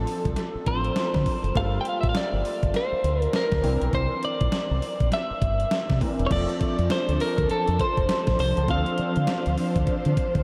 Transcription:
0.00 0.63 F3 medium
0.00 0.63 C4 medium
0.00 0.64 D4 medium
0.00 0.64 A4 medium
0.00 0.72 A4 medium
0.07 open hi-hat medium
0.25 0.34 C2 medium
0.25 kick medium
0.25 closed hi-hat medium
0.36 snare medium
0.36 closed hi-hat medium
0.55 muted fingered electric bass stroke soft
0.66 0.89 A1 loud
0.66 1.56 F3 medium
0.66 1.56 C4 soft
0.66 1.56 D4 soft
0.66 1.56 A4 medium
0.66 1.57 C5 medium
0.66 kick loud
0.66 closed hi-hat medium
0.84 closed hi-hat soft
0.96 snare loud
0.96 closed hi-hat medium
1.14 1.23 D3 loud
1.14 kick medium
1.14 snare medium
1.26 kick medium
1.26 open hi-hat medium
1.44 1.52 F#1 medium
1.44 closed hi-hat soft
1.55 1.78 G1 loud
1.55 3.59 G3 medium
1.55 3.59 A#3 medium
1.55 3.60 F4 medium
1.55 3.60 A4 medium
1.55 1.80 F5 loud
1.55 kick loud
1.55 closed hi-hat medium
1.81 1.89 G5 medium
1.85 2.00 F5 medium
1.85 closed hi-hat medium
2.01 2.12 A1 medium
2.01 2.09 E5 medium
2.01 kick loud
2.01 closed hi-hat soft
2.09 2.16 F5 medium
2.15 2.76 D5 medium
2.15 snare loud
2.15 closed hi-hat medium
2.33 2.42 G1 medium
2.45 open hi-hat medium
2.63 2.71 G1 medium
2.63 kick medium
2.63 closed hi-hat medium
2.74 3.22 C5 medium
2.74 snare medium
2.74 closed hi-hat medium
2.92 muted fingered electric bass stroke medium
3.04 3.26 D2 medium
3.04 closed hi-hat medium
3.22 3.35 A#4 medium
3.22 closed hi-hat soft
3.33 3.94 A#4 medium
3.33 snare loud
3.33 closed hi-hat medium
3.52 3.61 D2 medium
3.52 kick loud
3.52 snare medium
3.62 3.77 C2 loud
3.62 5.96 E3 medium
3.62 5.97 C4 medium
3.62 5.97 D4 medium
3.62 5.98 A#4 medium
3.62 open hi-hat medium
3.82 3.90 B1 loud
3.82 closed hi-hat medium
3.93 4.07 C2 loud
3.93 4.24 C5 medium
3.93 kick medium
3.93 closed hi-hat medium
4.23 5.13 D5 medium
4.23 closed hi-hat medium
4.41 4.50 A#1 medium
4.41 kick loud
4.41 closed hi-hat soft
4.52 muted fingered electric bass stroke soft
4.52 snare loud
4.52 closed hi-hat medium
4.71 4.79 C2 medium
4.82 open hi-hat medium
5.00 5.09 A#1 medium
5.00 kick medium
5.00 closed hi-hat medium
5.12 5.98 E5 medium
5.12 snare medium
5.12 closed hi-hat medium
5.31 muted fingered electric bass stroke soft
5.42 5.64 G1 medium
5.42 kick loud
5.42 closed hi-hat medium
5.60 closed hi-hat soft
5.71 snare loud
5.71 closed hi-hat medium
5.90 5.98 C3 medium
5.90 kick loud
5.90 snare medium
6.01 6.31 E3 medium
6.01 6.29 C4 medium
6.01 6.30 D4 medium
6.01 6.31 A#4 medium
6.01 kick medium
6.01 open hi-hat medium
6.19 6.28 E1 loud
6.19 closed hi-hat soft
6.27 8.64 F3 medium
6.27 6.31 C#5 medium
6.31 6.44 F1 loud
6.31 10.43 F3 medium
6.31 8.64 C4 medium
6.31 8.66 D4 medium
6.31 8.65 D4 medium
6.31 8.66 A4 medium
6.31 8.65 A4 medium
6.31 6.87 D5 medium
6.31 kick loud
6.31 closed hi-hat medium
6.31 crash medium
6.49 closed hi-hat soft
6.61 muted fingered electric bass stroke soft
6.61 kick loud
6.61 closed hi-hat medium
6.79 6.87 F2 loud
6.79 closed hi-hat soft
6.90 7.21 C5 medium
6.90 snare loud
6.90 closed hi-hat medium
7.09 7.17 D2 medium
7.09 closed hi-hat medium
7.20 7.50 A#4 medium
7.20 open hi-hat medium
7.38 7.47 D2 medium
7.38 kick medium
7.38 closed hi-hat medium
7.50 7.81 A4 medium
7.50 muted fingered electric bass stroke soft
7.50 closed hi-hat medium
7.68 7.77 F2 loud
7.68 closed hi-hat medium
7.79 8.39 C5 medium
7.79 kick loud
7.79 closed hi-hat medium
7.97 8.06 F1 medium
7.97 kick loud
7.97 closed hi-hat soft
8.09 snare loud
8.09 closed hi-hat medium
8.27 8.36 A1 medium
8.27 kick loud
8.27 snare medium
8.27 closed hi-hat soft
8.39 8.53 C2 medium
8.39 8.70 C5 medium
8.39 open hi-hat medium
8.57 8.66 C#2 medium
8.57 closed hi-hat medium
8.68 8.82 D2 loud
8.68 10.43 F3 medium
8.68 10.43 C4 medium
8.68 10.43 D4 medium
8.68 10.43 A4 medium
8.68 10.43 C5 medium
8.68 9.55 F5 loud
8.68 kick loud
8.68 closed hi-hat medium
8.86 closed hi-hat soft
8.98 muted fingered electric bass stroke medium
8.98 closed hi-hat medium
9.16 9.25 D3 medium
9.16 closed hi-hat soft
9.27 snare loud
9.27 closed hi-hat medium
9.46 9.55 D2 medium
9.46 closed hi-hat medium
9.58 open hi-hat medium
9.76 9.84 D2 medium
9.76 kick medium
9.76 closed hi-hat medium
9.87 muted fingered electric bass stroke soft
9.87 kick medium
9.87 closed hi-hat medium
10.05 10.14 D3 medium
10.05 closed hi-hat medium
10.17 kick loud
10.17 closed hi-hat medium
10.35 10.43 D2 medium
10.35 kick medium
10.35 closed hi-hat soft

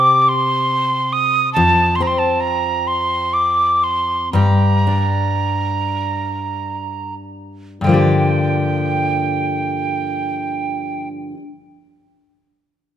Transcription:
0.00 1.55 C3 medium
0.00 2.00 C4 soft
0.00 1.56 G4 medium
0.00 0.22 D6 medium
0.22 0.30 D6 medium
0.29 1.14 C6 medium
1.13 1.52 D#6 medium
1.53 4.33 F2 medium
1.53 1.97 A5 medium
1.96 2.04 C6 medium
2.00 4.46 C4 medium
2.00 2.09 A#5 medium
2.07 2.20 C6 medium
2.18 2.42 A5 medium
2.40 2.89 A#5 medium
2.87 3.35 C6 medium
3.33 3.85 D6 medium
3.83 4.32 C6 medium
4.33 7.80 G2 medium
4.33 7.85 G4 medium
4.33 7.15 A#5 medium
4.87 7.91 D4 medium
7.81 11.31 G2 medium
7.81 11.34 D3 medium
7.81 11.08 G5 medium
7.87 11.37 F3 medium
7.87 11.39 A#3 medium
7.91 11.41 D4 medium
7.91 11.44 G4 medium

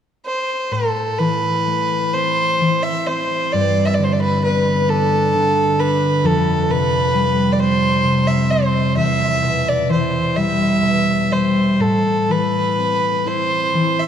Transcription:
0.26 0.73 C5 medium
0.71 3.59 A2 soft
0.71 1.20 A4 medium
1.18 2.60 E3 soft
1.18 2.15 B4 medium
1.67 5.00 A3 soft
2.13 3.07 C4 soft
2.13 2.84 C5 medium
2.61 3.59 E3 soft
2.83 3.08 E5 medium
3.07 4.49 C4 soft
3.07 3.53 C5 medium
3.52 6.31 G2 soft
3.52 3.87 D5 medium
3.85 3.95 E5 medium
3.94 4.05 D5 medium
3.98 5.34 D3 soft
4.04 4.14 C5 medium
4.12 4.21 D5 medium
4.20 4.43 B4 medium
4.43 6.75 B3 soft
4.43 4.90 B4 medium
4.88 5.79 D4 soft
4.88 5.81 A4 medium
5.35 6.31 D3 soft
5.79 8.59 D4 soft
5.79 6.27 B4 medium
6.24 9.02 F2 medium
6.24 6.72 A4 medium
6.69 8.03 C3 soft
6.69 7.54 B4 medium
7.15 9.02 G3 soft
7.52 7.61 D5 medium
7.59 8.49 C4 soft
7.59 8.29 C5 medium
8.04 9.02 C3 soft
8.27 8.52 E5 medium
8.49 9.48 C4 soft
8.49 8.96 C5 medium
8.96 11.84 E2 soft
8.96 9.70 E5 medium
9.42 10.81 B2 soft
9.68 9.90 D5 medium
9.89 10.87 E3 soft
9.89 10.37 C5 medium
10.36 11.30 G3 soft
10.36 11.33 E5 medium
10.82 11.84 B2 soft
11.31 11.84 G3 soft
11.31 11.82 C5 medium
11.80 14.08 A2 soft
11.80 12.32 A4 medium
12.28 13.73 E3 soft
12.28 13.29 B4 medium
12.78 14.08 C4 soft
13.26 14.08 E4 soft
13.26 14.01 C5 medium
13.74 14.08 E3 soft
13.99 14.08 E5 medium

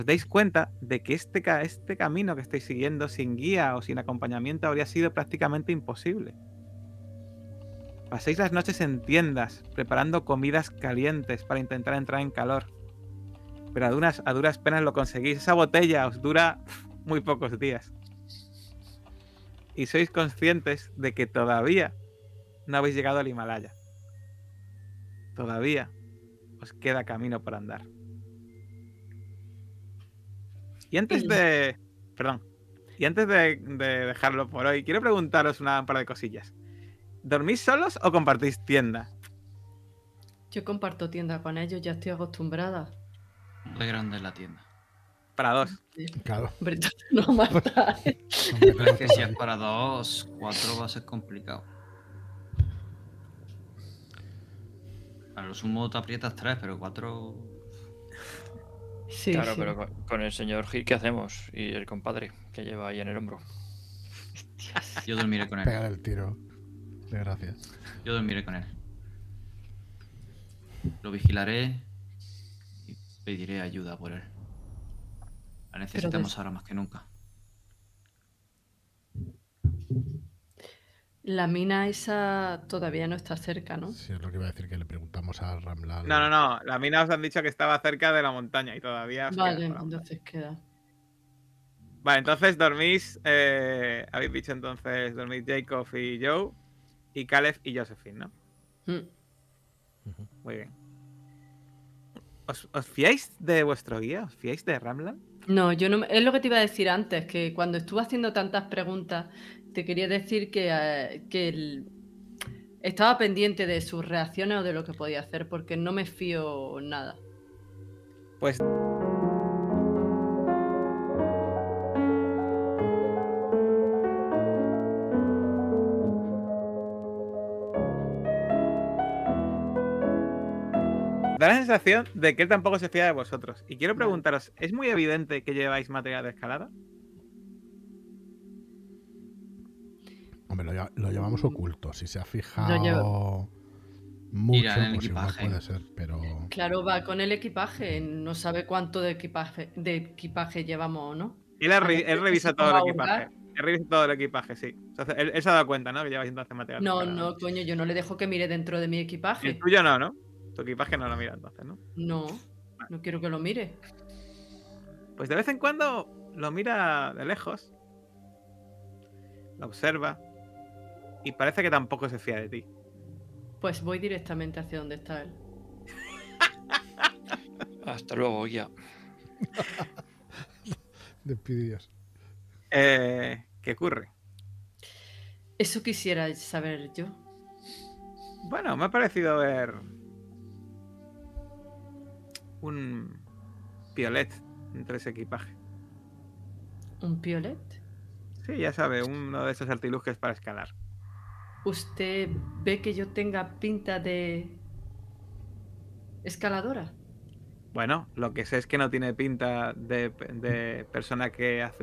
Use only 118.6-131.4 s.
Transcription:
118.60 119.70 C#2 medium
118.60 119.01 G#3 medium
118.60 119.77 A#3 medium
118.60 118.79 F4 soft
118.60 118.72 G#4 soft
118.66 118.85 G#5 soft
118.79 118.98 F4 soft
118.90 119.22 G#4 soft
119.01 119.25 F#3 medium
119.12 119.32 F4 soft
119.22 119.73 F3 medium
119.22 119.44 G#4 soft
119.38 119.57 G#5 soft
119.49 119.69 F4 soft
119.59 119.73 G#4 soft
119.70 121.20 F2 medium
119.70 119.98 G#3 medium
119.85 120.07 G#4 soft
119.96 120.51 F#3 medium
119.96 120.20 C#5 soft
120.11 120.34 G#5 soft
120.24 120.46 G#4 soft
120.37 120.72 C#5 medium
120.47 121.23 F4 medium
120.62 120.83 G#4 medium
120.74 120.95 C#5 soft
120.85 121.07 G#5 medium
120.97 121.19 G#4 soft
121.09 121.23 C#5 soft
121.14 122.70 F#2 medium
121.19 121.96 D#4 medium
121.33 121.55 A4 soft
121.46 121.67 C#5 soft
121.56 121.79 F#5 soft
121.70 121.92 A4 soft
121.83 122.22 C#5 medium
121.95 122.78 C#4 medium
122.09 122.32 A4 medium
122.24 122.46 C#5 medium
122.38 122.61 F#5 soft
122.51 122.74 A4 soft
122.65 122.79 C#5 soft
122.78 124.29 G#2 medium
122.78 123.56 G#4 medium
122.91 123.13 A4 soft
123.03 123.25 C5 soft
123.16 123.38 F#5 medium
123.29 123.50 A4 soft
123.43 123.80 C5 soft
123.52 124.05 A3 medium
123.68 123.89 A4 medium
123.82 124.02 C5 soft
123.93 124.14 F#5 soft
124.04 124.31 F#4 medium
124.04 124.27 A4 soft
124.18 124.32 C5 soft
124.31 125.12 A2 medium
124.31 124.59 D#4 medium
124.46 124.67 A4 soft
124.56 125.13 C#4 medium
124.56 124.80 C#5 soft
124.72 124.95 E5 medium
124.85 125.08 A4 soft
124.98 125.13 C#5 soft
125.11 125.99 F#2 medium
125.11 125.70 B3 medium
125.28 125.51 A4 soft
125.42 125.66 D5 soft
125.58 125.81 F#5 soft
125.72 126.01 A3 medium
125.72 125.96 A4 soft
125.87 126.02 D5 soft
126.00 127.72 G#2 soft
126.00 126.88 G#3 medium
126.17 126.40 G#4 soft
126.32 126.55 C5 soft
126.47 126.69 D#5 soft
126.61 126.84 G#4 soft
126.76 127.17 C5 soft
127.04 127.27 G#4 soft
127.19 127.42 C5 soft
127.33 127.57 D#5 soft
127.48 127.70 G#4 soft
127.61 127.75 C5 soft
127.74 129.23 C#1 medium
127.74 129.23 C#2 medium
127.74 128.26 C#5 medium
128.25 128.51 D#5 medium
128.50 129.22 G#3 medium
128.50 129.22 C#4 medium
128.50 129.22 E4 medium
128.50 129.00 E5 medium
128.99 129.25 F#5 medium
129.26 130.71 E1 soft
129.26 130.71 E2 medium
129.26 129.76 E5 medium
129.76 130.01 B4 medium
130.01 130.71 G#3 medium
130.01 130.72 C#4 medium
130.01 130.72 E4 medium
130.01 130.75 C#5 medium
130.74 131.37 E1 medium
130.74 131.37 E2 medium
130.74 131.24 E5 medium
131.24 131.37 F#5 medium

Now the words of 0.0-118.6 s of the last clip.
dais cuenta de que este, este camino que estáis siguiendo sin guía o sin acompañamiento habría sido prácticamente imposible. Pasáis las noches en tiendas, preparando comidas calientes para intentar entrar en calor. Pero a duras, a duras penas lo conseguís. Esa botella os dura muy pocos días. Y sois conscientes de que todavía no habéis llegado al Himalaya. Todavía os queda camino por andar. Y antes de... Perdón. Y antes de, de dejarlo por hoy, quiero preguntaros una un par de cosillas. ¿Dormís solos o compartís tienda? Yo comparto tienda con ellos, ya estoy acostumbrada. Muy grande es la tienda. Para dos. Claro. Hombre, no mata. ¿eh? Hombre, Pero es que si es para dos, cuatro va a ser complicado. A lo sumo te aprietas tres, pero cuatro. Sí, claro, sí. pero con, con el señor Gil, ¿qué hacemos? Y el compadre que lleva ahí en el hombro. Yo dormiré con él. Pegar el tiro. De gracias. Yo dormiré con él. Lo vigilaré y pediré ayuda por él. La necesitamos des- ahora más que nunca. La mina esa todavía no está cerca, ¿no? Si es lo que iba a decir que le preguntamos a Ramlal. No, no, no. La mina os han dicho que estaba cerca de la montaña y todavía Vale, entonces queda. Vale, entonces dormís. eh, habéis dicho entonces dormís Jacob y Joe. Y Caleb y Josephine, ¿no? Mm. Muy bien. ¿Os, os fiáis de vuestro guía? ¿Os fiáis de Ramlan? No, yo no. Es lo que te iba a decir antes, que cuando estuve haciendo tantas preguntas, te quería decir que, eh, que el- estaba pendiente de sus reacciones o de lo que podía hacer, porque no me fío nada. Pues